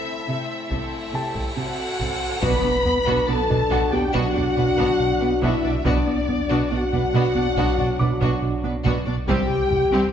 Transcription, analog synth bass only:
2.43 B2
2.64 B3
2.86 B3
3.07 B2
3.29 B3
3.50 B2
3.71 B2
3.93 B3
4.15 B2
4.36 B2
4.57 B2
4.79 B2
5.00 B2
5.22 B3
5.43 B2
5.64 B2
5.85 B2
6.07 B3
6.29 B3
6.51 B2
6.72 B3
6.93 B2
7.14 B2
7.35 B3
7.57 B2
7.78 B2
8.00 B2
8.21 B2
8.43 B2
8.64 B3
8.85 B2
9.07 B2
9.27 C2
9.49 C3
9.71 C3
9.93 C2

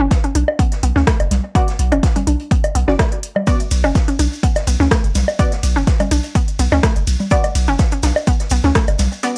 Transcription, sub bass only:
0.00 F#1
0.35 B1
0.83 B1
0.96 D2
1.20 F#1
1.31 B1
1.79 B1
1.92 F#1
2.27 B1
2.75 B1
2.88 F#1
3.71 B1
3.84 F#1
4.19 B1
4.67 B1
4.80 D2
5.04 F#1
5.15 B1
5.63 B1
5.76 F#1
6.11 B1
6.59 B1
6.72 D2
6.96 F#1
7.07 B1
7.55 B1
7.68 F#1
8.03 B1
8.51 B1
8.64 D2
8.88 F#1
8.99 B1

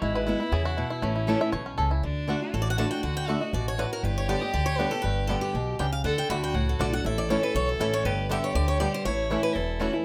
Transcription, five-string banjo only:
Already playing: C#5
0.02 E4
0.15 B4
0.27 E4
0.40 E4
0.53 G#4
0.65 F#4
0.77 E4
0.90 E4
1.02 A3
1.16 E4
1.28 A4
1.41 E5
1.52 C#5
1.66 C#4
1.78 A4
1.91 E4
2.29 A3 D4 F#4
2.79 A3 D4 F#4
3.29 A3 D4 F#4
3.79 A3 D4 F#4
4.29 B3 D4 G4
4.79 B3 D4 G4
5.29 B3 D4 G4
5.79 B3 D4 G4
6.30 A3 D4 F#4
6.80 A3 D4 F#4
7.30 A3 C#4 E4
7.80 A3 C#4 E4
8.31 B3 D4 G4
8.80 B3 D4 G4
9.31 A3 C#4 E4
9.81 A3 C#4 E4

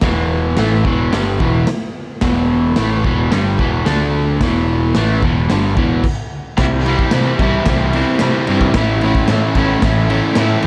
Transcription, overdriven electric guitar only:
0.03 E2 B2 E3
0.57 A2 E3 A3
0.84 E2 B2 E3
1.12 G2 D3 G3
1.39 E2 B2 E3
1.68 muted overdriven electric guitar stroke
2.23 E2 B2 E3
2.77 A2 E3 A3
3.05 E2 B2 E3
3.31 G2 D3 G3
3.59 E2 B2 E3
3.85 D3 A3 D4
4.41 E2 B2 E3
4.96 A2 E3 A3
5.23 E2 B2 E3
5.50 G2 D3 G3
5.76 E2 B2 E3
6.57 C3 E3 G3 C4 E4
6.85 C3 E3 G3 C4
6.89 E4
7.12 C3 E3 G3 C4 E4
7.40 C3 E3 G3 C4 E4
7.67 C3 E3 G3 C4 E4
7.94 C3 E3 G3 C4 E4
8.20 C3 E3 G3 C4 E4
8.48 C3 E3 G3 C4 E4
8.75 A2 E3 A3 C#4 E4
9.02 A2 E3 A3 C#4 E4
9.29 A2 E3 A3 C#4 E4
9.55 A2 E3 A3 C#4 E4
9.82 A2 E3 A3 C#4 E4
10.09 A2 E3 A3 C#4 E4
10.37 A2 E3 A3 C#4 E4
10.63 A2

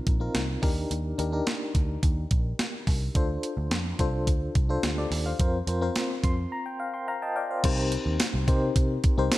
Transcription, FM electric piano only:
Already playing: C4 D#4 F4 A#4
0.20 C4 D#4 F4 A#4
0.62 D4 D#4 G4 A#4
1.18 D4 D#4 G4 A#4
1.32 D4 D#4 G4 A#4
3.15 D4 F4 A4 C5
3.99 D4 F4 A4 C5
4.69 D4 F4 A4 C5
4.85 G4
4.98 A4 D5
5.26 C5 F5
5.39 C4 F4 A#4 C5
5.67 C4 F4 A#4 C5
5.81 C4 F4 A#4 C5
6.24 C6
6.52 A#5
6.66 G5
6.80 F5
6.94 G5 C6
7.08 F5 A#5
7.22 D#5 G5 A5
7.36 D5 F5 G5
7.50 C5 F5
7.64 C4 D#4 G4 A#4 C5
8.47 C4 D#4 G4 A#4 C5
9.18 C4 D#4 G4 A#4 C5

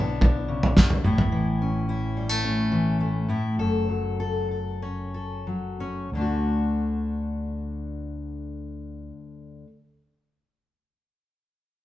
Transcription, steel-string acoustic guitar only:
Already playing: D3 B3 D4 E4
0.22 D4
0.48 C#3
0.77 B2
1.04 A2 E4
1.32 E3
1.62 C#4
1.89 E4
2.17 G3
2.29 A3
2.44 C#4
2.72 E3
3.00 A3
3.28 A2 E4
3.59 F#2 A4
3.89 F#3
4.20 A4
4.51 A4
4.82 C#4
5.14 A4
5.47 F#3
5.80 C#4
6.13 D2 D3 A3
6.19 D4 F#4

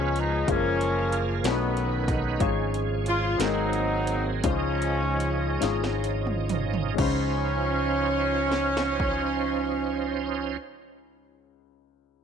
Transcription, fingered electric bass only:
Already playing: C#2
0.48 F#1
1.44 B1
2.40 G#1
3.39 G#1
4.44 C#2
5.62 G#1
6.98 C#2

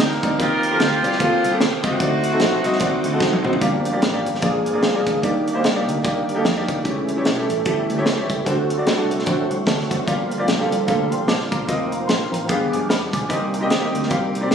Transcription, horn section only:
Already playing: A#4
0.00 A#3 D#4 G4
0.39 F4 G4 A#4
0.80 A#3 C4 G4
1.19 A#3 C4 F4
1.83 A3 C4 F#4

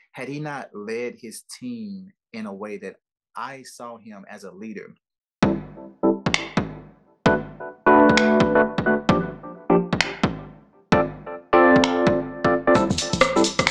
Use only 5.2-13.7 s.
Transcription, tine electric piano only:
5.42 G3 C4 E4 A4
6.03 G3 C4 E4 A4
7.26 A3 D4 F#4 B4
7.86 A3 D4 F#4 B4
8.55 A3 D4 F#4 B4
8.86 A3 D4 F#4 B4
9.09 F3 A#3 D4 G4
9.70 F3 A#3 D4 G4
10.92 C4 F4 A4 D5
11.53 C4 F4 A4 D5
12.44 C4 F4 A4 D5
12.67 C4 F4 A4 D5
12.75 G3 C4 E4 A4
13.36 G3 C4 E4 A4

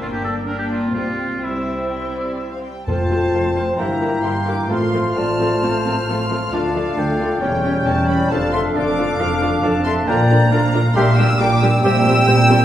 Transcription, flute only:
2.87 C5
3.77 E5
4.22 E5
4.46 F5
4.69 F5
5.17 A5
6.54 A4
7.43 C#5
7.87 C#5
8.09 D5
8.33 D5
8.54 E5
8.76 F5
9.85 E5
10.07 D5
10.95 E5
11.16 G5
11.39 G5
11.61 G5
11.83 G5

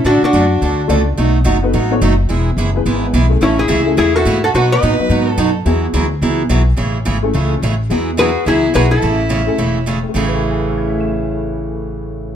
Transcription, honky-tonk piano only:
0.88 A3 D4 F#4 A4 D5
1.62 B3 D#4 F#4 A4 B4
1.90 B3 D#4 F#4 A4 C#5
2.74 G#3 B3 E4 G#4 B4
3.29 A3 C#4 E4 G#4 A4
3.86 A3 C#4 E4 G#4 A4
4.99 F#3 B3 D#4 F#4 B4
5.65 G#3 B3 E4 F#4 G#4
7.23 A3 C#4 E4 G#4 A4
7.89 G#3 B3 E4 F#4 G#4
8.18 G#3 B3 E4 F#4 G#4
9.47 A3 C#4 E4 G#4 A4
10.03 A2
10.09 A3
10.15 C#4
10.22 G#4
10.28 B4
10.44 E5
10.51 G#5
10.59 B5
10.68 E6
10.78 G#6
10.89 B6
11.00 E7

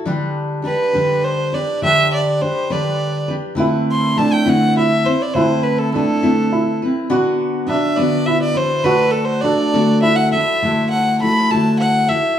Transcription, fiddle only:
0.66 B4
1.24 C5
1.54 D5
1.84 E5
2.13 D5
2.42 C5
2.72 D5
3.91 C6
4.18 A5
4.33 G5
4.49 F#5
4.78 E5
5.06 C5
5.22 D5
5.34 C5
5.63 B4
5.79 A4
5.94 A4
7.69 E5
7.96 D5
8.26 E5
8.42 D5
8.57 C5
8.84 B4
9.11 A4
9.25 C5
9.41 D5
10.02 E5
10.16 F#5
10.32 E5
10.90 F#5
11.22 B5
11.51 A5
11.79 F#5
12.09 E5

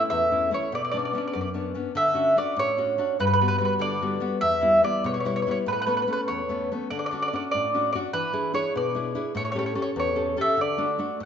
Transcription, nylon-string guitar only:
Already playing: A3 C#4 E4
0.11 E2
0.31 A3 C#4 E4
0.51 A3 C#4 E4
0.72 B2
0.94 B3 C#4 D4
1.13 B3 C#4 D4
1.35 F#2
1.54 B3 C#4 D4
1.75 B3 C#4 D4
1.95 D3
2.14 C#4 D4 F#4
2.36 C#4 D4 F#4
2.56 A2
2.78 C#4 D4 F#4
2.98 C#4 D4 F#4
3.20 G2
3.41 G3 B3 F#4
3.61 G3 B3 F#4
3.79 D3
4.02 G3 B3 F#4
4.20 G3 B3 F#4
4.41 E2
4.61 G3 B3 E4
4.82 G3 B3 E4
5.04 B2
5.25 G3 B3 E4
5.47 G3 B3 E4
5.66 A2
5.86 A3 B3 C#4
6.07 A3 B3 C#4
6.29 E2
6.49 A3 B3 C#4
6.72 A3 B3 C#4
6.91 D3
7.12 C#4 D4 F#4
7.33 C#4 D4 F#4
7.54 A2
7.74 C#4 D4 F#4
7.95 C#4 D4 F#4
8.14 E3
8.33 D4 E4 G#4
8.53 D4 E4 G#4
8.75 B2
8.95 D4 E4 G#4
9.15 D4 E4 G#4
9.35 A2
9.55 C#4 G4 A4
9.75 C#4 G4 A4
9.96 E2
10.16 C#4 G4 A4
10.37 C#4 G4 A4
10.57 D3
10.78 A3 D4 F#4
10.99 A3 D4 F#4
11.20 A2

